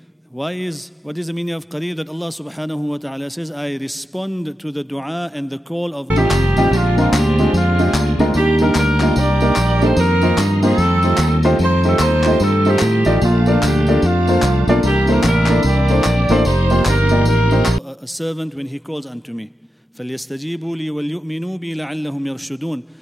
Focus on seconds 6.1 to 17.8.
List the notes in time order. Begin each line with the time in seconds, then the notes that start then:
Already playing: A1 D#3 G3 A3 C4 F4
6.16 G3 C4 D#4 F4 G4, tambourine
6.31 F1, clap, tambourine
6.56 A1 G3 C4 D#4 F4 G4, tambourine
6.71 A#1 A#2 D3 G#3 A#3 C4 D4 F4, tambourine
6.75 F4
6.97 G#3 C4 D4 F4 A#4, tambourine
7.13 D2 C4 D4 G4, clap, tambourine
7.38 G#3 C4 D4 F4 G#4, tambourine
7.53 F2 G#3 D4 F4, tambourine
7.79 G#3 C4 D4 F4 G4, tambourine
7.93 D2, clap, tambourine
8.19 D2 G#3 C4 D4 F4 A#4, tambourine
8.34 D#2 D#3 G3 A#3 D4 G4, tambourine
8.59 G3 A#3 D4 D#4 A#4, tambourine
8.75 D2 D4 G4 A#4, clap, tambourine
9.00 G3 A#3 D4 D#4 F4, clap, tambourine
9.16 C2 G4 A#4 D5, tambourine
9.40 G3 A#3 D4 D#4 A#4, tambourine
9.56 A#1, clap, tambourine
9.82 G3 A#3 D4 D#4 A4 C5, tambourine
9.97 F2 D#3 F3 A#3 C4 D#4 F4 A#4, tambourine
10.21 A#3 C4 D#4 F4 C5, tambourine
10.37 G2, clap, tambourine
10.63 A#3 C4 D#4 F4 A4 C5, tambourine
10.78 F2 D#3 G3 A3 C4 F4, tambourine
11.03 A3 D#4 F4 G4 C5, tambourine
11.17 D#2, clap, tambourine
11.43 A3 D#4 F4 G4 C5, tambourine
11.59 F2 D#4 A4 C5, tambourine
11.84 A3 D#4 F4 G4 C5, tambourine
11.88 A4
11.99 D#2 D#4 A4 C5, clap, tambourine
12.23 A3 D#4 F4 G4 D#5, clap, tambourine
12.40 G2 C4 D#4 A4, tambourine
12.65 A3 C4 D#4 F4 G4 C5, tambourine
12.69 G4
12.79 A2, clap, tambourine
13.05 A1 A3 D#4 F4 G4 D5, tambourine
13.21 A#1 A#2 F3 A3 D4 F4 A4, tambourine
13.46 A#3 D4 F4 A4 D5, tambourine
13.63 D2 D4 G4, clap, tambourine
13.86 A#3 D4 F4 A4 D5, tambourine
14.02 F2 A3 D4 F4, tambourine
14.28 A#3 D4 F4 A4 C5, tambourine
14.42 C2, clap, tambourine
14.67 B1 A#3 D4 F4 A4 D5, tambourine
14.83 C2 C3 E3 A#3 C4 D4 E4 G4 A#4, tambourine
15.07 A#3 D4 E4 A4 A#4 C5, tambourine
15.23 A1 D4 E4 A#4, clap, tambourine
15.46 A#3 D4 E4 D5, clap, tambourine
15.50 A4
15.63 C2 G4 A#4 D5, tambourine
15.88 A#3 D4 E4 A4 C5, tambourine
16.04 A#1, clap, tambourine
16.29 A1 A#3 D4 E4 A4 C5, tambourine
16.44 F1 F3 A#3 C4 D#4 G4 C5, tambourine
16.70 A#3 D#4 F4 G4 C5, tambourine
16.85 G1 D#4 G4 A#4, clap, tambourine
17.09 A#3 D#4 F4 G4 D5, tambourine
17.25 A1 D#4 G4 A#4, tambourine
17.51 A#3 D#4 F4 G4 C5, tambourine
17.66 A#1, clap, tambourine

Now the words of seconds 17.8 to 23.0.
a, a servant when he calls unto me. فَلْيَسْتَجِيبُوا لِي وَلْيُؤْمِنُوا بِي لَعَلَّهُمْ يَرْشُدُونَ